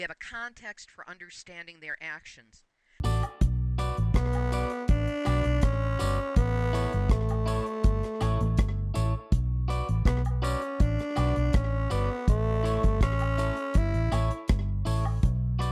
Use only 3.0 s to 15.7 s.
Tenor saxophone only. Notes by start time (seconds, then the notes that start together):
4.15 B3
4.90 D4
5.64 C#4
6.37 B3
7.11 A3
10.06 B3
10.43 C#4
10.81 D4
11.55 C#4
11.92 B3
12.29 A3
13.03 C#4
13.77 E4